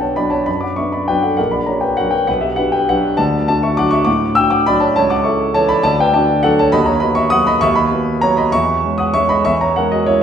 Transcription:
grand piano
Already playing: B1 B3 D4 B4 F#5 G5
0.01 C#5 A5
0.16 F#3 B3 D4 D5 B5
0.30 C#5 A5
0.46 F#2 D5 B5
0.61 F#5 D6
0.76 B3 D4 E5 C#6
0.92 D5 B5
1.08 F#3 B3 D4 B4 G5
1.23 A4 F#5
1.37 A#1 A#4 F#5
1.51 D5 B5
1.66 C#4 F#4 C#5 A#5
1.81 B4 G5
1.97 F#3 C#4 F#4 A#4 F#5
2.11 B4 G5
2.27 B1 B4 F#5
2.41 G4 E5
2.56 D4 F#4 B4 F#5
2.72 B4 G5
2.89 F#3 D4 F#4 B4 F#5
3.17 D2 D5 A5
3.48 D4 F#4 D5 A5
3.63 E5 C#6
3.77 F#3 D4 F#4 F#5 D6
3.91 E5 C#6
4.05 A2 F#5 D6
4.35 D4 F#4 G5 E6
4.50 F#5 D6
4.66 F#3 D4 F#4 D5 B5
4.80 C#5 A5
4.96 C#2 C#5 A5
5.10 F#5 D6
5.24 E4 A4 E5 C#6
5.54 E3 E4 A4 C#5 A5
5.69 D5 B5
5.83 D2 D5 A5
6.00 B4 G5
6.14 D4 F#4 D5 A5
6.43 F#3 D4 F#4 A4 F#5
6.59 C#5 A5
6.72 D#2 D#5 B5
6.86 C#5 A#5
7.00 B3 F#4 D#5 B5
7.15 E5 C#6
7.30 F#3 B3 F#4 F#5 D#6
7.47 D#5 B5
7.61 D#2 E5 C#6
7.76 D#5 B5
7.91 B3 F#4
8.21 F#3 B3 F#4 C#5 A#5
8.37 D#5 B5
8.52 E2 E5 C#6
8.84 G#3 C#4
8.98 F#5 D#6
9.14 G#3 C#4 E5 C#6
9.29 D#5 B5
9.45 E2 E5 C#6
9.61 C#5 A#5
9.76 G#3 C#4 A#4 F#5
9.92 F#4 D#5
10.06 G#3 C#4 E4 C#5

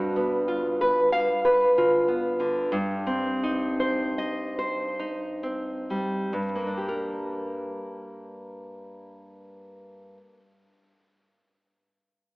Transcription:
nylon-string guitar
Already playing: G2
0.16 B3
0.48 F4
0.81 B4
1.12 F5
1.45 B4
1.78 F4
2.08 B3
2.40 D3
2.72 G2
3.07 C4
3.43 D#4
3.80 C5
4.18 D#5
4.59 C5
5.00 D#4
5.43 C4
5.90 G3
6.33 G2
6.55 A#3
6.67 D4
6.77 G4
6.88 A#4

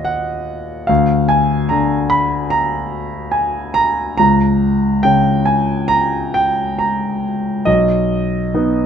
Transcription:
grand piano
Already playing: D#2 A#2 D#5 F5
0.05 F#5
0.87 D2 F5
1.29 G#5
1.69 D3 A#5
2.10 B5
2.50 A#5
3.32 G#5
3.74 A#5
4.18 C#2 A#5
5.03 C#3 G5
5.46 G#5
5.88 A#5
6.34 G5
6.79 A#5
7.65 B1 D#5
8.55 B3 D#4

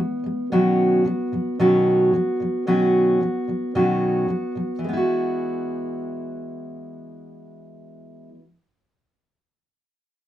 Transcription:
steel-string acoustic guitar
Already playing: E3 B3
0.00 G#3
0.24 E3 G#3
0.52 B2 D#3 F#3 B3 C#4 F#4
1.05 B2 D#3 F#3
1.32 B2 D#3 F#3
1.59 B2 D#3 F#3 B3 C#4 F#4
2.13 B2 D#3 F#3
2.40 B2 D#3 F#3
2.67 B2 D#3 F#3 B3 C#4 F#4
3.21 B2 D#3 F#3
3.48 B2 D#3 F#3
3.75 B2 D#3 F#3 B3 C#4 F#4
4.28 B2 D#3 F#3
4.55 B2 D#3 F#3
4.79 E3
4.84 G#3
4.89 B3
4.93 E4 F#4

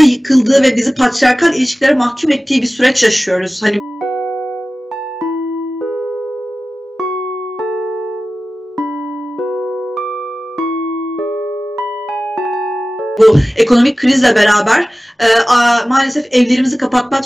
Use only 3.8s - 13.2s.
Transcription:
handbells
Already playing: D4 B5
4.01 F#4 B4 F#5
4.91 A5
5.21 E4 B5
5.81 G#4 B4
6.99 F#4 C#6
7.59 F#4 A4 A5
8.78 D4 B5
9.38 F#4 B4
9.97 D6
10.58 E4 C#6
11.18 G#4 D5
11.78 B5
12.09 G#5
12.37 F#4 A5
12.45 G#5
12.53 A5
12.99 A4 C#5

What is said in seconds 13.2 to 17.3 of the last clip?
bu ekonomik krizle beraber e, maalesef evlerimizi kapatmak